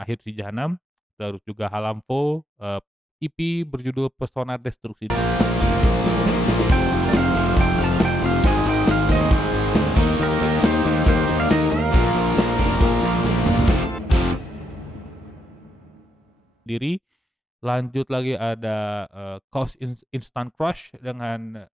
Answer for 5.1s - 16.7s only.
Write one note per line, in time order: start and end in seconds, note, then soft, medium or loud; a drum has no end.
5.10 5.59 A#2 medium
5.10 5.61 F3 medium
5.10 5.59 A#3 medium
5.10 6.70 A#3 medium
5.10 6.70 D4 medium
5.10 6.67 F4 medium
5.10 6.70 A#4 medium
5.15 5.35 A#1 medium
5.15 5.77 F4 medium
5.15 5.78 C5 medium
5.15 tambourine medium
5.39 5.57 A#1 medium
5.39 snare loud
5.39 tambourine medium
5.39 crash medium
5.60 5.79 F1 medium
5.60 6.24 A#2 medium
5.60 6.25 F3 medium
5.60 6.25 A#3 medium
5.60 kick medium
5.73 tambourine soft
5.83 6.01 A#1 loud
5.83 kick loud
5.83 snare medium
5.83 tambourine medium
5.95 tambourine soft
6.04 6.22 A#1 medium
6.04 snare medium
6.04 tambourine medium
6.16 snare medium
6.25 6.44 A#1 loud
6.25 6.68 A#2 medium
6.25 6.69 F3 medium
6.25 6.70 A#3 medium
6.25 snare medium
6.25 tambourine medium
6.38 tambourine soft
6.48 6.66 A#1 medium
6.48 6.70 A#2 medium
6.48 6.69 F3 medium
6.48 6.68 A#3 medium
6.48 snare loud
6.48 tambourine medium
6.59 snare medium
6.59 tambourine soft
6.67 6.88 F1 loud
6.67 7.33 F2 medium
6.67 7.33 C3 loud
6.67 7.34 F3 loud
6.67 8.40 C4 medium
6.67 6.88 C4 loud
6.67 8.41 F4 medium
6.67 6.88 F4 medium
6.67 8.42 A4 medium
6.67 8.41 C5 medium
6.67 7.04 C5 medium
6.67 kick loud
6.67 crash medium
6.72 6.88 A4 medium
6.72 6.88 C5 loud
6.72 7.09 G5 loud
6.92 7.10 F1 medium
6.92 7.09 C4 medium
6.92 7.09 F4 medium
6.92 7.09 A4 medium
6.92 7.10 C5 medium
6.92 tambourine medium
7.02 7.12 A#4 medium
7.02 tambourine soft
7.09 7.14 D5 medium
7.13 7.31 F1 medium
7.13 7.31 C4 medium
7.13 7.31 F4 medium
7.13 7.31 A4 medium
7.13 7.31 C5 medium
7.13 7.55 C5 medium
7.13 7.60 F5 loud
7.13 snare loud
7.13 tambourine loud
7.13 crash medium
7.24 tambourine soft
7.34 7.53 F1 medium
7.34 7.98 F2 medium
7.34 7.99 C3 medium
7.34 7.99 F3 medium
7.34 7.53 C4 medium
7.34 7.53 F4 medium
7.34 7.53 A4 medium
7.34 7.53 C5 medium
7.47 tambourine soft
7.56 7.74 F1 loud
7.56 7.74 C4 loud
7.56 7.74 F4 medium
7.56 7.75 A4 medium
7.56 7.77 C5 medium
7.56 7.75 C5 loud
7.56 kick loud
7.56 tambourine medium
7.56 crash medium
7.61 7.81 G5 loud
7.78 7.96 F1 medium
7.78 7.96 C4 medium
7.78 7.97 F4 medium
7.78 7.96 A4 medium
7.78 7.96 C5 medium
7.78 7.99 F5 medium
7.78 tambourine medium
7.84 8.04 A5 loud
7.90 snare soft
7.99 8.18 F1 medium
7.99 8.42 F2 medium
7.99 8.43 C3 medium
7.99 8.43 F3 medium
7.99 8.18 C4 medium
7.99 8.19 F4 medium
7.99 8.19 A4 medium
7.99 8.19 C5 medium
7.99 8.22 C5 medium
7.99 snare loud
7.99 tambourine loud
7.99 crash medium
8.05 8.25 G5 loud
8.22 8.40 F1 medium
8.22 8.43 F2 medium
8.22 8.44 C3 medium
8.22 8.43 F3 medium
8.22 8.40 C4 medium
8.22 8.40 F4 medium
8.22 8.40 A4 medium
8.22 8.40 C5 medium
8.22 tambourine medium
8.26 8.45 C5 medium
8.26 8.46 F5 medium
8.34 tambourine soft
8.41 8.62 G#1 loud
8.41 9.08 G#2 medium
8.41 9.08 D#3 medium
8.41 9.94 C4 medium
8.41 8.62 C4 loud
8.41 9.94 D#4 medium
8.41 8.62 D#4 medium
8.41 9.94 G#4 medium
8.41 8.62 G#4 medium
8.41 9.94 C5 medium
8.41 8.62 C5 loud
8.41 kick loud
8.41 crash medium
8.46 9.06 G#3 loud
8.46 8.66 D#5 loud
8.46 8.68 G#5 loud
8.65 8.84 G#1 medium
8.65 8.83 C4 medium
8.65 8.83 D#4 medium
8.65 8.84 G#4 medium
8.65 8.84 C5 medium
8.65 8.87 D#5 medium
8.65 8.90 G5 medium
8.65 tambourine medium
8.78 tambourine soft
8.87 9.06 G#1 medium
8.87 9.05 C4 medium
8.87 9.06 D#4 medium
8.87 9.05 G#4 medium
8.87 9.06 A#4 medium
8.87 9.09 C5 medium
8.87 snare loud
8.87 tambourine loud
8.87 crash medium
8.91 9.11 F5 loud
9.00 tambourine soft
9.07 9.27 D#2 medium
9.07 9.72 G#2 medium
9.07 9.73 D#3 medium
9.07 9.73 G#3 loud
9.07 9.27 C4 medium
9.07 9.26 D#4 medium
9.07 9.27 G#4 medium
9.07 9.27 C5 medium
9.07 kick medium
9.12 9.32 C5 medium
9.12 9.33 D#5 medium
9.20 tambourine soft
9.31 9.49 G#1 loud
9.31 9.48 C4 loud
9.31 9.49 D#4 medium
9.31 9.49 G#4 medium
9.31 9.94 G#4 medium
9.31 9.49 C5 loud
9.31 9.93 C5 medium
9.31 kick loud
9.31 tambourine medium
9.31 crash medium
9.53 9.71 G#1 medium
9.53 9.71 C4 medium
9.53 9.71 D#4 medium
9.53 9.71 G#4 medium
9.53 9.71 C5 medium
9.53 tambourine medium
9.65 snare soft
9.74 9.93 D2 loud
9.74 9.95 G#2 medium
9.74 9.93 D#3 medium
9.74 9.96 G#3 medium
9.74 9.92 C4 medium
9.74 9.92 D#4 medium
9.74 9.93 G#4 medium
9.74 9.93 C5 medium
9.74 snare loud
9.74 tambourine loud
9.74 crash medium
9.95 10.14 D#2 loud
9.95 10.60 D#3 loud
9.95 11.91 A#3 medium
9.95 10.62 A#3 loud
9.95 10.32 A#3 loud
9.95 10.31 D#4 medium
9.95 11.91 D#4 medium
9.95 10.61 D#4 loud
9.95 11.91 G4 medium
9.95 10.32 G4 medium
9.95 11.90 A#4 medium
9.95 10.32 A#4 loud
9.95 kick loud
9.95 tambourine medium
9.95 crash loud
10.08 tambourine soft
10.19 10.37 D#2 loud
10.19 10.61 G4 medium
10.19 10.66 A#4 loud
10.19 crash medium
10.41 10.59 D#2 loud
10.41 10.59 A#3 medium
10.41 10.59 D#4 medium
10.41 10.59 G4 medium
10.41 10.59 A#4 medium
10.41 tambourine medium
10.61 10.80 D#2 medium
10.61 11.26 D#3 medium
10.61 11.27 A#3 medium
10.61 10.80 A#3 medium
10.61 10.80 D#4 medium
10.61 11.26 D#4 medium
10.61 10.80 G4 medium
10.61 10.80 A#4 medium
10.61 snare loud
10.61 tambourine loud
10.61 crash medium
10.65 11.05 G4 medium
10.65 11.08 C5 loud
10.84 11.03 D#2 medium
10.84 11.02 A#3 medium
10.84 11.02 D#4 medium
10.84 11.02 G4 medium
10.84 11.02 A#4 medium
10.94 tambourine soft
11.05 11.24 D#2 loud
11.05 11.23 A#3 loud
11.05 11.24 D#4 medium
11.05 11.36 G4 medium
11.05 11.24 G4 medium
11.05 11.24 A#4 loud
11.05 11.38 C5 loud
11.05 kick loud
11.05 tambourine medium
11.05 crash medium
11.27 11.47 D#2 medium
11.27 11.71 D#3 medium
11.27 11.70 A#3 medium
11.27 11.46 A#3 medium
11.27 11.70 D#4 medium
11.27 11.46 D#4 medium
11.27 11.46 G4 medium
11.27 11.46 A#4 medium
11.27 tambourine medium
11.38 11.49 D5 medium
11.38 11.50 F5 loud
11.38 snare soft
11.49 11.68 D#2 loud
11.49 11.71 D#3 medium
11.49 11.67 A#3 medium
11.49 11.71 A#3 medium
11.49 11.67 D#4 medium
11.49 11.67 G4 medium
11.49 11.67 A4 medium
11.49 11.71 A#4 medium
11.49 11.71 D#5 loud
11.49 snare loud
11.49 tambourine loud
11.49 crash medium
11.53 11.72 D#4 medium
11.71 11.90 D#2 medium
11.71 11.89 A#3 medium
11.71 11.90 D#4 medium
11.71 11.90 G4 medium
11.71 13.21 A#4 medium
11.71 11.90 A#4 medium
11.71 13.20 F5 loud
11.71 tambourine medium
11.82 tambourine soft
11.91 12.11 A#1 loud
11.91 12.56 A#2 loud
11.91 12.57 F3 medium
11.91 12.56 A#3 medium
11.91 12.11 A#3 loud
11.91 12.08 B3 medium
11.91 12.11 D4 loud
11.91 12.11 F4 medium
11.91 kick loud
11.91 tambourine soft
11.91 crash medium
11.95 12.09 D#4 medium
11.95 12.09 F#4 medium
11.95 12.12 A#4 loud
11.95 12.09 B4 medium
12.08 13.67 A#3 medium
12.08 13.67 D4 medium
12.08 13.66 F4 medium
12.08 13.66 A#4 medium
12.15 12.33 A#1 medium
12.15 12.33 A#3 medium
12.15 12.33 D4 medium
12.15 12.33 F4 medium
12.15 12.33 A#4 medium
12.15 tambourine medium
12.26 tambourine soft
12.37 12.55 A#1 medium
12.37 12.55 A#3 medium
12.37 12.55 D4 medium
12.37 12.55 F4 medium
12.37 12.55 A#4 medium
12.37 snare loud
12.37 tambourine loud
12.37 crash medium
12.57 12.77 F1 medium
12.57 13.22 A#2 medium
12.57 13.23 F3 medium
12.57 13.22 A#3 medium
12.57 12.77 A#3 medium
12.57 12.77 D4 medium
12.57 12.77 F4 medium
12.57 12.77 A#4 loud
12.57 12.80 A5 medium
12.57 kick medium
12.70 tambourine soft
12.81 12.99 A#1 loud
12.81 12.99 A#3 loud
12.81 12.99 D4 loud
12.81 12.99 F4 loud
12.81 12.99 A#4 loud
12.81 13.22 G5 medium
12.81 kick loud
12.81 tambourine medium
12.81 crash medium
13.03 13.21 A#1 medium
13.03 13.21 A#3 medium
13.03 13.21 D4 medium
13.03 13.21 F4 medium
13.03 13.21 C5 loud
13.03 tambourine medium
13.14 snare soft
13.14 tambourine soft
13.23 13.42 A#1 medium
13.23 13.66 A#2 medium
13.23 13.67 F3 medium
13.23 13.42 A#3 medium
13.23 13.67 A#3 loud
13.23 13.42 D4 medium
13.23 13.43 F4 medium
13.23 13.42 A#4 loud
13.23 13.65 F5 medium
13.23 snare medium
13.23 tambourine medium
13.45 13.64 G1 medium
13.45 13.68 A#2 medium
13.45 13.68 F3 medium
13.45 13.67 A#3 loud
13.45 13.64 A#3 medium
13.45 13.64 D4 medium
13.45 13.64 F4 medium
13.45 13.64 A#4 loud
13.45 mid tom loud
13.45 tambourine medium
13.57 floor tom medium
13.66 13.80 F1 loud
13.66 13.81 F2 medium
13.66 13.81 C3 loud
13.66 13.81 F3 loud
13.66 13.98 A3 medium
13.66 13.98 C4 medium
13.66 13.81 C4 medium
13.66 13.98 F4 medium
13.66 13.81 F4 medium
13.66 13.98 A4 medium
13.66 13.81 A4 loud
13.66 kick loud
13.66 snare loud
13.66 tambourine medium
14.10 14.32 F1 loud
14.10 14.28 F2 loud
14.10 14.29 C3 loud
14.10 14.29 F3 loud
14.10 14.33 C4 medium
14.10 14.33 F4 medium
14.10 14.33 A4 medium
14.10 kick loud
14.10 crash medium
14.10 tambourine medium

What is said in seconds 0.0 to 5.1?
Akhir Si Jahanam, terus juga Halamvo, eee, EP berjudul Pesona Destruksi